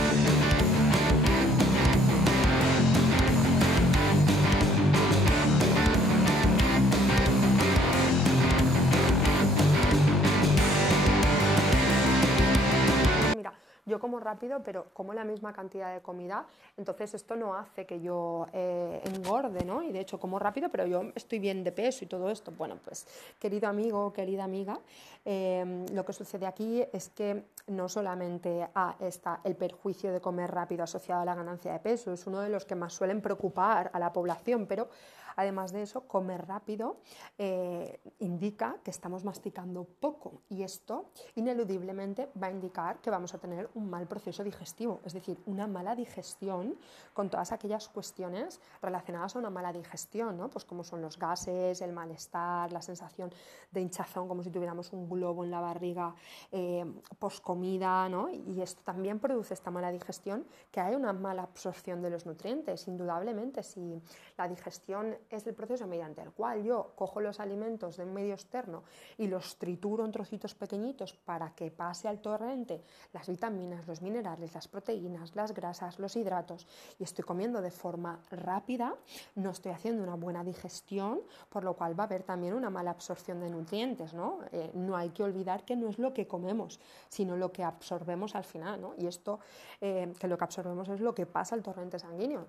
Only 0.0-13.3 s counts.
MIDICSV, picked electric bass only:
0, 0, Header, 1, 2, 480
1, 0, Start_track
1, 0, Tempo, 333148
1, 1834, Time_signature, 4, 2, 24, 8
1, 9035, Tempo, 330579
1, 19294, End_track
2, 0, Start_track
2, 0, Title_t, "Picked electric bass"
2, 0, Program_c, 0, 34
2, 157, Note_on_c, 0, 38, 78
2, 339, Note_off_c, 0, 38, 0
2, 388, Note_on_c, 0, 38, 94
2, 573, Note_off_c, 0, 38, 0
2, 628, Note_on_c, 0, 38, 91
2, 813, Note_off_c, 0, 38, 0
2, 861, Note_on_c, 0, 42, 94
2, 1049, Note_off_c, 0, 42, 0
2, 1110, Note_on_c, 0, 38, 80
2, 1294, Note_off_c, 0, 38, 0
2, 1347, Note_on_c, 0, 38, 105
2, 1533, Note_off_c, 0, 38, 0
2, 1588, Note_on_c, 0, 38, 98
2, 1774, Note_off_c, 0, 38, 0
2, 1827, Note_on_c, 0, 36, 108
2, 2197, Note_off_c, 0, 36, 0
2, 2333, Note_on_c, 0, 36, 86
2, 2510, Note_off_c, 0, 36, 0
2, 2578, Note_on_c, 0, 36, 95
2, 2753, Note_off_c, 0, 36, 0
2, 2787, Note_on_c, 0, 36, 85
2, 2974, Note_off_c, 0, 36, 0
2, 3056, Note_on_c, 0, 36, 88
2, 3232, Note_off_c, 0, 36, 0
2, 3269, Note_on_c, 0, 36, 93
2, 3456, Note_off_c, 0, 36, 0
2, 3516, Note_on_c, 0, 29, 90
2, 3700, Note_off_c, 0, 29, 0
2, 3752, Note_on_c, 0, 29, 101
2, 3938, Note_off_c, 0, 29, 0
2, 4001, Note_on_c, 0, 29, 76
2, 4184, Note_off_c, 0, 29, 0
2, 4238, Note_on_c, 0, 29, 105
2, 4422, Note_off_c, 0, 29, 0
2, 4490, Note_on_c, 0, 29, 102
2, 4670, Note_off_c, 0, 29, 0
2, 4719, Note_on_c, 0, 33, 95
2, 4903, Note_off_c, 0, 33, 0
2, 4941, Note_on_c, 0, 29, 86
2, 5132, Note_off_c, 0, 29, 0
2, 5211, Note_on_c, 0, 29, 98
2, 5391, Note_off_c, 0, 29, 0
2, 5437, Note_on_c, 0, 29, 91
2, 5622, Note_off_c, 0, 29, 0
2, 5677, Note_on_c, 0, 31, 119
2, 6045, Note_off_c, 0, 31, 0
2, 6149, Note_on_c, 0, 31, 98
2, 6338, Note_off_c, 0, 31, 0
2, 6398, Note_on_c, 0, 31, 106
2, 6583, Note_off_c, 0, 31, 0
2, 6650, Note_on_c, 0, 31, 92
2, 6830, Note_off_c, 0, 31, 0
2, 6869, Note_on_c, 0, 31, 89
2, 7057, Note_off_c, 0, 31, 0
2, 7108, Note_on_c, 0, 31, 92
2, 7296, Note_off_c, 0, 31, 0
2, 7354, Note_on_c, 0, 31, 97
2, 7603, Note_on_c, 0, 38, 106
2, 7624, Note_off_c, 0, 31, 0
2, 7785, Note_off_c, 0, 38, 0
2, 7830, Note_on_c, 0, 38, 87
2, 8016, Note_off_c, 0, 38, 0
2, 8067, Note_on_c, 0, 38, 97
2, 8254, Note_off_c, 0, 38, 0
2, 8318, Note_on_c, 0, 38, 101
2, 8501, Note_off_c, 0, 38, 0
2, 8557, Note_on_c, 0, 42, 87
2, 8740, Note_off_c, 0, 42, 0
2, 8794, Note_on_c, 0, 38, 101
2, 8978, Note_off_c, 0, 38, 0
2, 9036, Note_on_c, 0, 38, 96
2, 9220, Note_off_c, 0, 38, 0
2, 9273, Note_on_c, 0, 38, 93
2, 9459, Note_off_c, 0, 38, 0
2, 9508, Note_on_c, 0, 36, 119
2, 9879, Note_off_c, 0, 36, 0
2, 10004, Note_on_c, 0, 36, 99
2, 10186, Note_off_c, 0, 36, 0
2, 10246, Note_on_c, 0, 36, 100
2, 10427, Note_off_c, 0, 36, 0
2, 10478, Note_on_c, 0, 36, 98
2, 10662, Note_off_c, 0, 36, 0
2, 10713, Note_on_c, 0, 36, 87
2, 10899, Note_off_c, 0, 36, 0
2, 10961, Note_on_c, 0, 42, 98
2, 11145, Note_off_c, 0, 42, 0
2, 11198, Note_on_c, 0, 29, 91
2, 11383, Note_off_c, 0, 29, 0
2, 11448, Note_on_c, 0, 29, 115
2, 11629, Note_off_c, 0, 29, 0
2, 11682, Note_on_c, 0, 29, 93
2, 11866, Note_off_c, 0, 29, 0
2, 11921, Note_on_c, 0, 29, 93
2, 12105, Note_off_c, 0, 29, 0
2, 12185, Note_on_c, 0, 29, 93
2, 12360, Note_off_c, 0, 29, 0
2, 12404, Note_on_c, 0, 33, 91
2, 12588, Note_off_c, 0, 33, 0
2, 12648, Note_on_c, 0, 29, 90
2, 12830, Note_off_c, 0, 29, 0
2, 12903, Note_on_c, 0, 29, 92
2, 13080, Note_off_c, 0, 29, 0
2, 13140, Note_on_c, 0, 29, 87
2, 13383, Note_off_c, 0, 29, 0
2, 13383, Note_on_c, 0, 31, 102
2, 13743, Note_off_c, 0, 31, 0
2, 13850, Note_on_c, 0, 31, 86
2, 14032, Note_off_c, 0, 31, 0
2, 14084, Note_on_c, 0, 31, 96
2, 14268, Note_off_c, 0, 31, 0
2, 14325, Note_on_c, 0, 31, 98
2, 14509, Note_off_c, 0, 31, 0
2, 14560, Note_on_c, 0, 31, 89
2, 14746, Note_off_c, 0, 31, 0
2, 14797, Note_on_c, 0, 31, 99
2, 14984, Note_off_c, 0, 31, 0
2, 15030, Note_on_c, 0, 31, 90
2, 15219, Note_off_c, 0, 31, 0
2, 15288, Note_on_c, 0, 31, 109
2, 15462, Note_off_c, 0, 31, 0
2, 15472, Note_on_c, 0, 31, 88
2, 15666, Note_off_c, 0, 31, 0
2, 15729, Note_on_c, 0, 31, 110
2, 15917, Note_off_c, 0, 31, 0
2, 15993, Note_on_c, 0, 31, 103
2, 16172, Note_off_c, 0, 31, 0
2, 16241, Note_on_c, 0, 31, 104
2, 16417, Note_off_c, 0, 31, 0
2, 16463, Note_on_c, 0, 31, 93
2, 16645, Note_off_c, 0, 31, 0
2, 16711, Note_on_c, 0, 31, 98
2, 16890, Note_off_c, 0, 31, 0
2, 16955, Note_on_c, 0, 36, 92
2, 17133, Note_off_c, 0, 36, 0
2, 17173, Note_on_c, 0, 36, 106
2, 17358, Note_off_c, 0, 36, 0
2, 17414, Note_on_c, 0, 36, 97
2, 17599, Note_off_c, 0, 36, 0
2, 17662, Note_on_c, 0, 36, 100
2, 17844, Note_off_c, 0, 36, 0
2, 17915, Note_on_c, 0, 36, 104
2, 18092, Note_off_c, 0, 36, 0
2, 18151, Note_on_c, 0, 36, 109
2, 18329, Note_off_c, 0, 36, 0
2, 18381, Note_on_c, 0, 36, 96
2, 18562, Note_off_c, 0, 36, 0
2, 18643, Note_on_c, 0, 36, 108
2, 18816, Note_off_c, 0, 36, 0
2, 18875, Note_on_c, 0, 38, 85
2, 19051, Note_off_c, 0, 38, 0
2, 19116, Note_on_c, 0, 38, 113
2, 19292, Note_off_c, 0, 38, 0
2, 19294, End_track
0, 0, End_of_file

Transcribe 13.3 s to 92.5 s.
mira, yo como rápido, pero como la misma cantidad de comida, entonces esto no hace que yo eh, engorde, ¿no? Y de hecho como rápido, pero yo estoy bien de peso y todo esto. Bueno, pues querido amigo, querida amiga, em, lo que sucede aquí es que no solamente está el perjuicio de comer rápido asociado a la ganancia de peso, es uno de los que más suelen preocupar a la población, pero Además de eso, comer rápido eh, indica que estamos masticando poco y esto ineludiblemente va a indicar que vamos a tener un mal proceso digestivo, es decir, una mala digestión con todas aquellas cuestiones relacionadas a una mala digestión, ¿no? pues como son los gases, el malestar, la sensación de hinchazón como si tuviéramos un globo en la barriga eh, poscomida, ¿no? y esto también produce esta mala digestión, que hay una mala absorción de los nutrientes, indudablemente, si la digestión es el proceso mediante el cual yo cojo los alimentos de un medio externo y los trituro en trocitos pequeñitos para que pase al torrente las vitaminas, los minerales, las proteínas, las grasas, los hidratos y estoy comiendo de forma rápida, no estoy haciendo una buena digestión, por lo cual va a haber también una mala absorción de nutrientes. No, eh, no hay que olvidar que no es lo que comemos, sino lo que absorbemos al final. ¿no? Y esto, eh, que lo que absorbemos es lo que pasa al torrente sanguíneo.